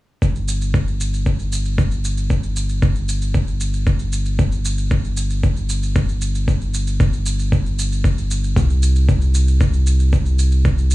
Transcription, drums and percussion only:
0.22 kick medium
0.22 shaker soft
0.36 shaker soft
0.48 shaker medium
0.62 shaker soft
0.74 kick medium
0.74 shaker soft
0.88 shaker soft
1.01 shaker medium
1.14 shaker soft
1.26 kick medium
1.26 shaker soft
1.39 shaker soft
1.52 shaker medium
1.65 shaker soft
1.78 kick medium
1.78 shaker soft
1.91 shaker soft
2.05 shaker medium
2.17 shaker soft
2.30 kick loud
2.30 shaker soft
2.43 shaker soft
2.56 shaker medium
2.69 shaker soft
2.82 kick loud
2.82 shaker soft
2.95 shaker soft
3.09 shaker medium
3.22 shaker soft
3.34 kick medium
3.34 shaker soft
3.48 shaker soft
3.60 shaker medium
3.74 shaker soft
3.87 kick medium
3.87 shaker soft
3.99 shaker soft
4.13 shaker medium
4.26 shaker soft
4.39 kick medium
4.39 shaker soft
4.52 shaker soft
4.65 shaker medium
4.78 shaker soft
4.91 kick loud
4.91 shaker soft
5.05 shaker soft
5.17 shaker medium
5.30 shaker soft
5.43 kick medium
5.43 shaker soft
5.56 shaker soft
5.69 shaker medium
5.83 shaker soft
5.96 kick medium
5.96 shaker soft
6.09 shaker soft
6.21 shaker medium
6.35 shaker soft
6.48 kick loud
6.48 shaker soft
6.61 shaker soft
6.74 shaker medium
6.87 shaker soft
7.00 kick medium
7.00 shaker soft
7.13 shaker soft
7.26 shaker medium
7.39 shaker soft
7.52 kick medium
7.52 shaker soft
7.66 shaker soft
7.79 shaker medium
7.92 shaker soft
8.04 kick medium
8.04 shaker soft
8.18 shaker soft
8.31 shaker medium
8.44 shaker soft
8.56 kick medium
8.56 shaker soft
8.70 shaker soft
8.83 shaker medium
8.96 shaker soft
9.09 kick medium
9.09 shaker soft
9.22 shaker soft
9.34 shaker medium
9.48 shaker soft
9.61 kick medium
9.61 shaker soft
9.74 shaker soft
9.87 shaker medium
10.00 shaker soft
10.13 kick medium
10.13 shaker soft
10.26 shaker soft
10.39 shaker medium
10.52 shaker soft
10.65 kick medium
10.65 shaker soft
10.78 shaker soft
10.91 shaker medium

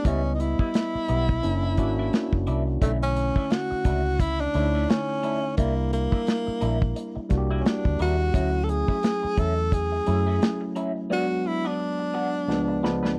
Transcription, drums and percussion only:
0.05 kick medium
0.05 closed hi-hat medium
0.40 closed hi-hat medium
0.59 kick medium
0.74 snare loud
0.74 closed hi-hat medium
1.08 closed hi-hat medium
1.29 kick medium
1.43 closed hi-hat medium
1.77 kick medium
1.77 closed hi-hat medium
2.13 snare medium
2.13 closed hi-hat medium
2.33 kick medium
2.47 closed hi-hat soft
2.82 kick medium
2.82 closed hi-hat medium
3.16 closed hi-hat medium
3.36 kick medium
3.50 snare medium
3.50 closed hi-hat medium
3.85 kick medium
3.85 closed hi-hat medium
4.20 kick medium
4.20 closed hi-hat medium
4.54 snare soft
4.54 closed hi-hat medium
4.90 snare loud
4.90 closed hi-hat medium
5.23 closed hi-hat soft
5.58 kick medium
5.58 closed hi-hat medium
5.93 closed hi-hat medium
6.12 kick medium
6.27 snare medium
6.27 closed hi-hat medium
6.61 closed hi-hat medium
6.82 kick medium
6.96 closed hi-hat medium
7.30 kick medium
7.30 snare soft
7.30 closed hi-hat medium
7.66 snare loud
7.66 closed hi-hat medium
7.85 kick medium
7.99 closed hi-hat soft
8.34 kick loud
8.34 closed hi-hat medium
8.69 closed hi-hat medium
8.88 kick medium
9.03 snare medium
9.03 closed hi-hat medium
9.37 kick medium
9.37 closed hi-hat medium
9.72 kick medium
9.72 closed hi-hat medium
10.06 closed hi-hat medium
10.42 snare loud
10.42 closed hi-hat medium
10.76 closed hi-hat soft
12.50 snare soft
12.85 snare medium
13.05 snare medium

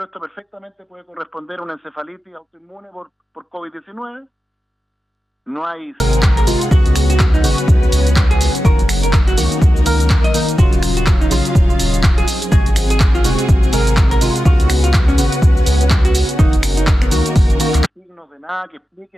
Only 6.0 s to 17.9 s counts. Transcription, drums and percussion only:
6.13 closed hi-hat medium
6.13 cabasa soft
6.22 kick loud
6.22 clap loud
6.22 cabasa soft
6.37 closed hi-hat medium
6.37 cabasa soft
6.47 open hi-hat loud
6.47 cabasa medium
6.61 closed hi-hat medium
6.61 cabasa soft
6.71 kick loud
6.71 cabasa soft
6.86 closed hi-hat medium
6.86 cabasa soft
6.96 finger snap medium
6.96 open hi-hat loud
6.96 cabasa medium
7.10 closed hi-hat medium
7.10 cabasa soft
7.19 kick loud
7.19 clap loud
7.19 cabasa soft
7.34 cabasa soft
7.44 open hi-hat loud
7.44 cabasa medium
7.58 closed hi-hat medium
7.58 cabasa soft
7.68 kick loud
7.68 cabasa soft
7.83 cabasa soft
7.92 open hi-hat loud
7.92 cabasa medium
8.07 closed hi-hat medium
8.07 cabasa soft
8.16 kick loud
8.16 clap loud
8.16 cabasa soft
8.31 closed hi-hat medium
8.31 cabasa soft
8.41 open hi-hat loud
8.41 cabasa medium
8.55 closed hi-hat medium
8.55 cabasa soft
8.65 kick loud
8.65 cabasa soft
8.79 closed hi-hat medium
8.79 cabasa soft
8.89 finger snap medium
8.89 open hi-hat loud
8.89 cabasa medium
9.03 closed hi-hat medium
9.03 cabasa soft
9.13 kick loud
9.13 clap loud
9.13 cabasa soft
9.28 closed hi-hat soft
9.28 cabasa soft
9.38 open hi-hat loud
9.38 cabasa medium
9.52 closed hi-hat medium
9.52 cabasa soft
9.62 kick loud
9.62 cabasa soft
9.76 cabasa soft
9.86 open hi-hat loud
9.86 cabasa medium
10.00 closed hi-hat medium
10.00 cabasa soft
10.10 kick loud
10.10 clap loud
10.10 cabasa soft
10.24 closed hi-hat medium
10.24 cabasa soft
10.34 open hi-hat loud
10.34 cabasa medium
10.49 closed hi-hat medium
10.49 cabasa soft
10.58 kick loud
10.58 cabasa soft
10.73 closed hi-hat medium
10.73 cabasa soft
10.83 finger snap medium
10.83 open hi-hat loud
10.83 cabasa medium
10.97 closed hi-hat medium
10.97 cabasa soft
11.06 kick loud
11.06 clap loud
11.06 cabasa soft
11.21 cabasa soft
11.31 open hi-hat loud
11.31 cabasa medium
11.45 closed hi-hat medium
11.45 cabasa soft
11.55 kick loud
11.55 cabasa soft
11.70 cabasa soft
11.79 open hi-hat loud
11.79 cabasa medium
11.94 closed hi-hat medium
11.94 cabasa soft
12.03 kick loud
12.03 clap loud
12.03 cabasa soft
12.18 closed hi-hat medium
12.18 cabasa soft
12.28 open hi-hat loud
12.28 cabasa medium
12.42 closed hi-hat medium
12.42 cabasa soft
12.52 kick loud
12.52 cabasa soft
12.66 closed hi-hat medium
12.66 cabasa soft
12.76 finger snap medium
12.76 open hi-hat loud
12.76 cabasa medium
12.90 closed hi-hat medium
12.90 cabasa soft
13.00 kick loud
13.00 clap loud
13.00 cabasa soft
13.15 cabasa soft
13.24 open hi-hat loud
13.24 cabasa medium
13.39 closed hi-hat medium
13.39 cabasa soft
13.49 kick loud
13.49 cabasa soft
13.63 cabasa soft
13.73 open hi-hat loud
13.73 cabasa medium
13.87 closed hi-hat medium
13.87 cabasa soft
13.97 kick loud
13.97 clap loud
13.97 cabasa soft
14.11 closed hi-hat medium
14.11 cabasa soft
14.21 open hi-hat loud
14.21 cabasa medium
14.36 closed hi-hat medium
14.36 cabasa soft
14.45 kick loud
14.45 cabasa soft
14.60 closed hi-hat medium
14.60 cabasa soft
14.70 finger snap medium
14.70 open hi-hat loud
14.70 cabasa medium
14.84 closed hi-hat medium
14.84 cabasa soft
14.93 kick loud
14.93 clap loud
14.93 cabasa soft
15.09 cabasa soft
15.18 open hi-hat loud
15.18 cabasa medium
15.32 closed hi-hat medium
15.32 cabasa soft
15.42 kick loud
15.42 cabasa soft
15.57 cabasa soft
15.66 open hi-hat loud
15.66 cabasa medium
15.81 closed hi-hat medium
15.81 cabasa soft
15.90 kick loud
15.90 clap loud
15.90 cabasa soft
16.05 closed hi-hat medium
16.05 cabasa soft
16.15 open hi-hat loud
16.15 cabasa medium
16.29 closed hi-hat medium
16.29 cabasa soft
16.39 kick loud
16.39 cabasa soft
16.53 closed hi-hat medium
16.53 cabasa soft
16.63 finger snap medium
16.63 open hi-hat loud
16.63 cabasa medium
16.77 closed hi-hat medium
16.77 cabasa soft
16.87 kick loud
16.87 clap loud
16.87 cabasa soft
17.02 finger snap medium
17.02 cabasa soft
17.11 open hi-hat loud
17.11 cabasa medium
17.26 closed hi-hat medium
17.26 cabasa soft
17.36 kick loud
17.36 open hi-hat medium
17.36 cabasa soft
17.50 closed hi-hat soft
17.50 cabasa soft
17.60 open hi-hat loud
17.60 cabasa medium
17.74 clap soft
17.74 closed hi-hat medium
17.74 cabasa soft

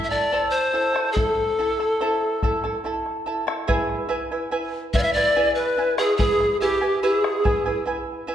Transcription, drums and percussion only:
0.96 bombo rim soft
1.16 bombo low medium
1.80 bombo rim soft
2.00 bombo rim soft
2.43 bombo rim soft
2.43 bombo low medium
2.64 bombo rim soft
2.85 bombo rim soft
3.06 bombo rim soft
3.48 bombo rim medium
3.69 bombo low medium
3.89 bombo rim soft
4.94 bombo low medium
5.98 bombo rim medium
6.19 bombo low medium
6.40 bombo rim soft
7.24 bombo rim soft
7.45 bombo low medium

